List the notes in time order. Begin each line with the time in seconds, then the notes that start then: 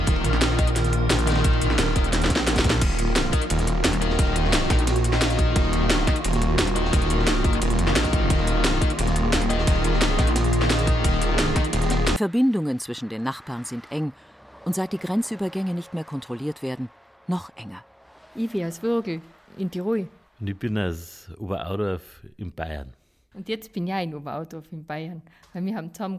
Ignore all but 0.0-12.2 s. Already playing: D#3 A#3 D#4 F4 A#4 D#5
0.07 D#1, kick, closed hi-hat, ride
0.16 ride
0.24 A#1, closed hi-hat, ride
0.33 snare
0.41 snare, closed hi-hat, ride
0.50 snare
0.59 D#4 A#4 D#5, kick, closed hi-hat, ride
0.67 closed hi-hat, ride
0.76 snare, closed hi-hat, ride
0.84 snare, closed hi-hat
0.93 closed hi-hat, ride
1.10 A#1, snare, closed hi-hat, ride
1.19 closed hi-hat
1.27 D#4 A#4 D#5, snare, closed hi-hat, ride
1.32 snare, ride
1.35 snare, ride
1.44 kick, closed hi-hat, ride
1.53 ride
1.61 A#1, closed hi-hat, ride
1.70 snare
1.79 D#1, snare, closed hi-hat, ride
1.87 snare
1.96 D#4 A#4 D#5, kick, snare, closed hi-hat, ride
2.04 closed hi-hat
2.13 snare, closed hi-hat, ride
2.21 snare, closed hi-hat, ride
2.30 A#1, kick, snare, closed hi-hat, ride
2.36 snare
2.39 snare, ride
2.47 snare, closed hi-hat, ride
2.55 kick, snare, closed hi-hat, ride
2.59 snare
2.64 A#1, kick, snare, closed hi-hat, ride
2.70 snare
2.81 D#1 D#3 A#3 F4 F#4, kick, closed hi-hat, crash, ride, ride bell
2.90 ride
2.99 closed hi-hat, ride
3.16 snare, closed hi-hat, ride, ride bell
3.25 snare
3.33 D#4 A#4 D#5, kick, closed hi-hat, ride
3.42 closed hi-hat, ride
3.50 D#1, closed hi-hat, ride, ride bell
3.59 snare, closed hi-hat
3.67 closed hi-hat, ride
3.84 D#1, snare, closed hi-hat, ride, ride bell
3.93 snare, closed hi-hat
4.01 D#4 A#4 D#5, closed hi-hat, ride
4.10 snare
4.19 D#1, kick, closed hi-hat, ride, ride bell
4.27 ride
4.36 closed hi-hat, ride
4.44 snare
4.53 snare, closed hi-hat, ride, ride bell
4.62 snare
4.70 A#1 D#4 A#4 D#5, kick, snare, closed hi-hat, ride
4.79 closed hi-hat
4.87 snare, closed hi-hat, ride, ride bell
4.96 closed hi-hat
5.04 closed hi-hat, ride
5.13 D#4 A#4 D#5, snare, ride
5.21 snare, closed hi-hat, ride, ride bell
5.30 snare, closed hi-hat
5.39 kick, closed hi-hat, ride
5.56 D#1, kick, closed hi-hat, ride, ride bell
5.64 ride
5.73 closed hi-hat, ride
5.90 snare, closed hi-hat, ride, ride bell
5.99 snare
6.07 D#4 A#4 D#5, kick, snare, closed hi-hat, ride
6.16 closed hi-hat, ride
6.24 D#1, closed hi-hat, ride, ride bell
6.33 snare, closed hi-hat
6.42 closed hi-hat, ride
6.58 D#1, snare, closed hi-hat, ride, ride bell
6.67 snare, closed hi-hat
6.76 D#4 A#4 D#5, closed hi-hat, ride
6.85 snare
6.93 D#1, kick, closed hi-hat, ride, ride bell
7.02 closed hi-hat, ride
7.10 closed hi-hat, ride
7.19 snare
7.27 snare, closed hi-hat, ride, ride bell
7.36 snare
7.44 F#1 D#4 A#4 D#5, kick, closed hi-hat, ride
7.53 closed hi-hat
7.62 D#1, closed hi-hat, ride, ride bell
7.70 closed hi-hat
7.79 F1, closed hi-hat, ride
7.87 D#4 A#4 D#5, snare, ride
7.96 A#1, snare, closed hi-hat, ride, ride bell
8.04 kick, snare, closed hi-hat
8.13 kick, closed hi-hat, ride
8.30 D#1 G#4, kick, closed hi-hat, ride, ride bell
8.39 ride
8.47 closed hi-hat, ride
8.64 snare, closed hi-hat, ride, ride bell
8.73 snare
8.81 D#4 A#4 D#5, kick, closed hi-hat, ride
8.90 closed hi-hat, ride
8.99 D#1, closed hi-hat, ride, ride bell
9.07 snare, closed hi-hat
9.16 closed hi-hat, ride
9.33 D#1, snare, closed hi-hat, ride, ride bell
9.42 snare, closed hi-hat
9.50 D#4 A#4 D#5, closed hi-hat, ride
9.58 snare
9.67 D#1, kick, closed hi-hat, ride, ride bell
9.76 ride
9.84 closed hi-hat, ride
9.93 snare
10.01 snare, closed hi-hat, ride, ride bell
10.10 snare
10.18 A#1 D#4 A#4 D#5, kick, snare, closed hi-hat, ride
10.27 closed hi-hat
10.36 snare, closed hi-hat, ride, ride bell
10.44 closed hi-hat
10.53 closed hi-hat, ride
10.61 D#4 A#4 D#5, snare, ride
10.70 snare, closed hi-hat, ride, ride bell
10.79 snare, closed hi-hat
10.87 kick, closed hi-hat, ride
11.04 D#1, kick, closed hi-hat, ride, ride bell
11.14 ride
11.22 closed hi-hat, ride
11.38 snare, closed hi-hat, ride, ride bell
11.47 snare
11.56 D#4 A#4 D#5, kick, snare, closed hi-hat, ride
11.64 closed hi-hat, ride
11.73 D#1, closed hi-hat, ride, ride bell
11.82 snare, closed hi-hat
11.90 snare, closed hi-hat, ride
11.99 snare
12.07 D#1, snare, closed hi-hat, ride bell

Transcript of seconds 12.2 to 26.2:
Verbindungen zwischen den Nachbarn sind eng und seit die Grenzübergänge nicht mehr kontrolliert werden, noch enger. Ich bin aus Würgel in Tirol. Und ich bin aus Oberaudorf in Bayern. Und jetzt bin ich auch in Oberaudorf in Bayern, weil wir haben zusammen